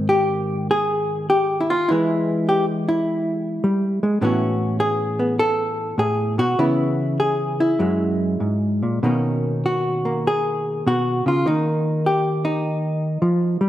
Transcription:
Already playing: G#2 D#3 C4
0.09 G4
0.71 G#4
1.30 G4
1.61 E4
1.70 F4
1.89 E3 G#3 E4
2.49 G4
2.89 E4
3.64 G3
4.03 G#3
4.21 A2 E3 B3 C#4 F#4
4.80 G#4
5.19 B3
5.39 A4
5.98 A2 G#4
6.38 B2 F#4
6.59 C#3 E3 B3 E4
7.20 G#4
7.60 E4
7.79 F#2 F#3 G#3
8.40 G#2
8.83 A#2
9.03 B2 D#3 A#3 C#4
9.66 F#4
10.05 A#3
10.27 G#4
10.87 B2 F#4
11.26 C#3 F4
11.46 D#3 A#3 D#4
12.06 G4
12.45 D#4
13.22 F3
13.61 G3

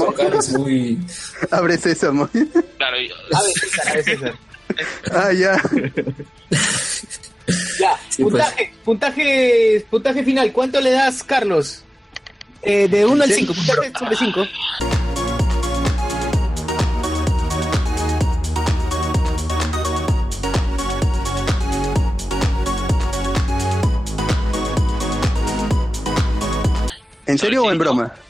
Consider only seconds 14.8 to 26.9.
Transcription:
14.81 A#1 C#4 F4 A#4 A#5, closed hi-hat, shaker
14.92 kick, clap, closed hi-hat, shaker
15.16 A#1 C#4 F4 C#5 C#6, open hi-hat, shaker
15.28 closed hi-hat, shaker
15.39 A#1 A#4 A#5, kick, closed hi-hat, shaker
15.51 clap, closed hi-hat, shaker
15.63 A#1 C#4 F4 C#5 C#6, open hi-hat, shaker
15.75 closed hi-hat, shaker
15.86 kick, clap, closed hi-hat, shaker
15.98 A#1 C#4 F4 G#4 G#5, closed hi-hat, shaker
16.10 open hi-hat, shaker
16.21 closed hi-hat, shaker
16.33 D#2 D#4 F#4 A#4 A#5, kick, closed hi-hat, shaker
16.57 open hi-hat, shaker
16.68 D#2 D#4 F#4 A#4 A#5, closed hi-hat, shaker
16.80 kick, clap, closed hi-hat, shaker
17.03 D#2 D#4 F#4 C#5 C#6, open hi-hat, shaker
17.15 closed hi-hat, shaker
17.27 D#2 D#4 A#4 A#5, kick, closed hi-hat, shaker
17.39 closed hi-hat, shaker
17.50 D#2 D#4 F#4 C#5 C#6, open hi-hat, shaker
17.62 closed hi-hat, shaker
17.73 kick, clap, closed hi-hat, shaker
17.85 D#2 D#4 F#4 G#4 G#5, closed hi-hat, shaker
17.97 open hi-hat, shaker
18.09 closed hi-hat, shaker
18.21 D#2 A#5, kick, closed hi-hat, shaker
18.33 shaker
18.44 open hi-hat, shaker
18.56 D#2 D#4 F#4 A#4 A#5, closed hi-hat, shaker
18.67 kick, clap, closed hi-hat, shaker
18.80 shaker
18.91 D#2 D#4 F#4 C#5 C#6, open hi-hat, shaker
19.03 closed hi-hat, shaker
19.14 D#2 F#4 A#4 A#5, kick, closed hi-hat, shaker
19.26 clap, closed hi-hat, shaker
19.38 open hi-hat, shaker
19.50 D#2 D#4 F#4 C#5 C#6, closed hi-hat, shaker
19.61 clap, closed hi-hat, shaker
19.73 D#2 D#4 F#4 D#5 D#6, closed hi-hat, shaker
19.85 D#2 D#4 F#4 C#5 C#6, open hi-hat, shaker
19.96 closed hi-hat, shaker
20.08 F#1 C#4 F#4 A#4 A#5, kick, closed hi-hat, shaker
20.32 open hi-hat, shaker
20.43 F#1 C#4 F#4 A#4 A#5, closed hi-hat, shaker
20.55 kick, clap, closed hi-hat, shaker
20.78 F#1 C#4 F#4 C#5 C#6, open hi-hat, shaker
20.90 closed hi-hat, shaker
21.02 F#1 F#4 A#4 A#5, kick, closed hi-hat, shaker
21.14 closed hi-hat, shaker
21.25 F#1 C#4 F#4 C#5 C#6, open hi-hat, shaker
21.37 closed hi-hat, shaker
21.48 kick, clap, closed hi-hat, shaker
21.60 F#1 C#4 F#4 G#4 G#5, closed hi-hat, shaker
21.72 open hi-hat, shaker
21.84 closed hi-hat, shaker
21.96 F#1 C#4 F#4 A#4 A#5, kick, closed hi-hat, shaker
22.19 open hi-hat, shaker
22.31 F#1 C#4 F#4 A#4 A#5, closed hi-hat, shaker
22.42 kick, clap, closed hi-hat, shaker
22.66 F#1 C#4 F#4 C#5 C#6, open hi-hat, shaker
22.78 closed hi-hat, shaker
22.89 F#1 A#4 A#5, kick, closed hi-hat, shaker
23.01 clap, closed hi-hat, shaker
23.13 F#1 C#4 F#4 C#5 C#6, open hi-hat, shaker
23.24 closed hi-hat, shaker
23.36 kick, clap, closed hi-hat, shaker
23.48 F#2 C#4 F#4 G#4 G#5, closed hi-hat, shaker
23.60 open hi-hat, shaker
23.71 closed hi-hat, shaker
23.83 G#1 G#3 B3 D#4 B4 B5, kick, closed hi-hat, shaker
24.07 open hi-hat, shaker
24.18 G#1 G#3 B3 D#4 F#4 B4 B5, closed hi-hat, shaker
24.30 kick, clap, closed hi-hat, shaker
24.53 G#1 G#3 B3 D#4 F#4 C#5 C#6, open hi-hat, shaker
24.65 closed hi-hat, shaker
24.77 G#1 G#3 B3 F#4 B4 B5, kick, closed hi-hat, shaker
24.89 closed hi-hat, shaker
25.00 G#1 G#3 B3 D#4 F#4 C#5 C#6, open hi-hat, shaker
25.12 closed hi-hat, shaker
25.23 kick, clap, closed hi-hat, shaker
25.35 G#1 G#3 B3 D#4 F#4 A#4 A#5, closed hi-hat, shaker
25.47 open hi-hat, shaker
25.59 closed hi-hat, shaker
25.71 G#1 G#3 B3 B4 B5, kick, closed hi-hat, shaker
25.94 open hi-hat, shaker
26.06 G#1 G#3 B3 D#4 F#4 B4 B5, closed hi-hat, shaker
26.17 kick, clap, closed hi-hat, shaker
26.41 G#1 G#3 B3 D#4 F#4 C#5 C#6, open hi-hat, shaker
26.53 closed hi-hat, shaker
26.64 G#1 G#3 B3 D#4 F#4 B5, kick, closed hi-hat, shaker
26.76 clap, closed hi-hat, shaker

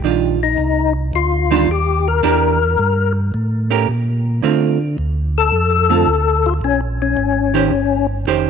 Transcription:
0.02 A#1 D#3 G3 D4 F4
0.43 D#4
0.58 C2
1.13 D2 F4
1.51 D#3 G3 D4 F4
1.68 D#2 G4
2.08 A#4
2.23 E2 E3 D4 G4 A#4
2.79 G2
3.34 A2
3.70 A3 C#4 G4 A#4
3.89 A#2
4.42 D3 A3 C4 F4
4.98 D2
5.38 A4
5.52 F2
5.89 D3 A3 C4 F4
6.07 D2
6.46 F4
6.61 A#1 C#4
7.02 C#4
7.17 G#1
7.54 D#3 C#4 G4 C5
7.71 G1
8.26 F1 D#3 C#4 G4 C5

